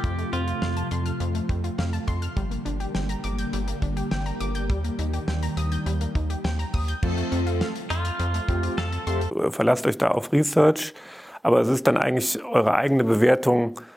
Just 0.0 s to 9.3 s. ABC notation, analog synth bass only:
X:1
M:4/4
L:1/16
Q:1/4=103
K:Fmix
V:1 name="Analog synth bass" clef=bass
F,,2 F,,2 F,,2 F,,2 F,,2 F,,2 F,,2 F,,2 | G,,,2 G,,,2 G,,,2 G,,,2 G,,,2 G,,,2 G,,,2 G,,,2 | E,,2 E,,2 E,,2 E,,2 E,,2 E,,2 E,,2 E,,2 | F,,2 F,,3 z F,,2 F,,2 F,,2 F,,2 F,,2 |]